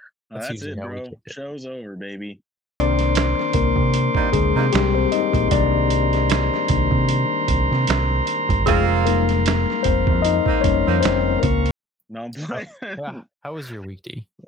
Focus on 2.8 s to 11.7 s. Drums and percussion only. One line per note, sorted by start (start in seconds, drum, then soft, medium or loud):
2.99 snare soft
2.99 closed hi-hat soft
3.15 finger snap medium
3.15 snare loud
3.15 closed hi-hat medium
3.39 snare soft
3.53 kick medium
3.53 closed hi-hat medium
3.76 kick loud
3.94 closed hi-hat medium
4.15 kick medium
4.33 kick medium
4.33 closed hi-hat medium
4.58 snare soft
4.73 finger snap medium
4.73 snare loud
4.73 closed hi-hat medium
5.12 closed hi-hat medium
5.34 kick medium
5.34 closed hi-hat soft
5.51 kick loud
5.51 closed hi-hat medium
5.90 closed hi-hat medium
6.13 snare soft
6.13 closed hi-hat soft
6.30 finger snap medium
6.30 snare loud
6.30 closed hi-hat medium
6.54 snare soft
6.68 kick loud
6.68 closed hi-hat medium
6.91 kick medium
7.09 closed hi-hat medium
7.48 kick medium
7.48 closed hi-hat medium
7.73 snare soft
7.87 finger snap medium
7.87 snare loud
7.87 closed hi-hat medium
8.27 closed hi-hat medium
8.49 kick medium
8.49 closed hi-hat soft
8.67 kick loud
8.67 closed hi-hat medium
9.07 closed hi-hat medium
9.29 snare soft
9.29 closed hi-hat soft
9.46 finger snap medium
9.46 snare loud
9.46 closed hi-hat medium
9.70 snare soft
9.84 kick medium
9.84 closed hi-hat medium
10.07 kick medium
10.25 closed hi-hat medium
10.46 kick loud
10.64 kick loud
10.64 closed hi-hat medium
10.88 snare soft
11.03 finger snap medium
11.03 snare loud
11.03 closed hi-hat medium
11.43 kick loud
11.43 closed hi-hat medium
11.66 closed hi-hat soft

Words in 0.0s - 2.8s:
That's That's it, bro. Show's over, baby.